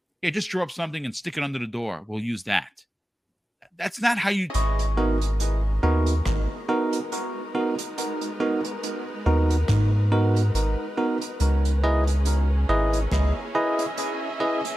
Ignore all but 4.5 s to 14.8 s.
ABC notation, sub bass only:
X:1
M:4/4
L:1/8
Q:"Swing 16ths" 1/4=70
K:G#m
V:1 name="Sub bass" clef=bass
G,,,3 D,, G,,, z3 | z3 D,, G,,2 G,,, z | C,,3 G,,, C,, z3 |]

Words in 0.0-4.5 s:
Yeah, just draw up something and stick it under the door. We'll use that. That's not how you.